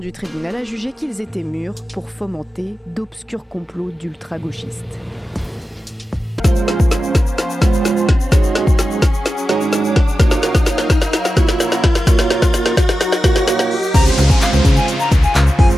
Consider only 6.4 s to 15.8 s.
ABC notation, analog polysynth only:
X:1
M:4/4
L:1/16
Q:1/4=128
K:Db
V:1 name="Analog polysynth"
[A,DFc]6 z4 [A,DFc]4 z2 | [A,EGd]6 z4 [A,EGd]4 z2 | [B,FGd]6 z4 [B,FGd]4 z2 | [B,FGd]6 z4 [B,FGd]4 z2 |
[A,CDFc]2 z [A,CDFc]6 z4 z [A,CDFc] z |]